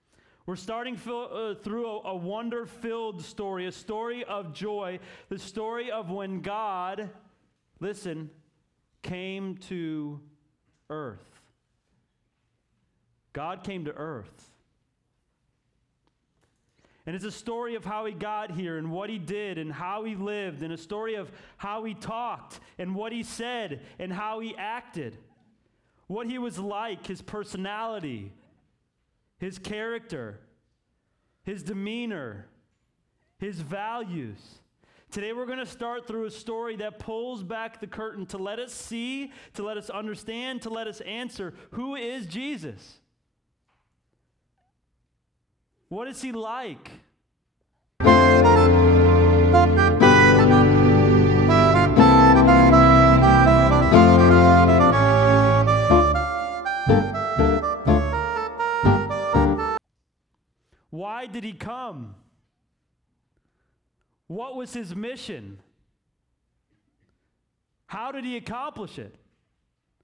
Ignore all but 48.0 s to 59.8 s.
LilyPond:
<<
  \new Staff \with { instrumentName = "Bandoneon" } { \time 4/4 \key f \major \tempo 4 = 122 <c'' c'''>8. <bes' bes''>16 <a' a''>8 r4. <f' f''>8 <g' g''>8 | <b' b''>8. <a' a''>16 <g' g''>8 r4. <e' e''>8 <f' f''>8 | <a' a''>8. <g' g''>16 <f' f''>8 <e' e''>4 <g' g''>8 <e' e''>8 <d' d''>16 <e' e''>16 | <f' f''>8 <g' g''>16 <f' f''>8. <e' e''>16 <d' d''>16 <cis' cis''>4. d''8~ |
\key d \minor d''8 f''4 g''4 e''4 d''8 | cis''8 bes'8 a'8 bes'4 d''8 bes'8 a'8 | }
  \new Staff \with { instrumentName = "String section" } { \time 4/4 \key f \major <a d' f'>1 | <b d' g'>1 | <bes c' e'>1 | <a c' f'>2 <a cis' g'>2 |
\key d \minor r1 | r1 | }
  \new Staff \with { instrumentName = "Nylon-string guitar" } { \time 4/4 \key f \major <d a c' f'>1 | <b, d g b g'>1 | <c e bes c' e'>1 | <c f a c' f'>2 r2 |
\key d \minor <d a d' f'>8 r4. <d g bes d' a'>8 r8 <d g bes d' a'>8 r8 | <d a d' f'>8 r4. <d g bes d' g'>8 r8 <d g bes d' g'>8 r8 | }
  \new Staff \with { instrumentName = "Double bass" } { \clef bass \time 4/4 \key f \major f,1 | g,,1 | c,1 | f,2 a,,2 |
\key d \minor d,8 r4. g,,8 r8 d,8 r8 | d,8 r4. g,,8 r8 d,8 r8 | }
>>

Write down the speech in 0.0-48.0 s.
We're starting uh, through a, a wonder filled story, a story of joy, the story of when God, listen, came to earth. God came to earth. And it's a story of how he got here and what he did and how he lived, and a story of how he talked and what he said and how he acted, what he was like, his personality, his character, his demeanor, his values. Today, we're going to start through a story that pulls back the curtain to let us see, to let us understand, to let us answer who is Jesus? What is he like?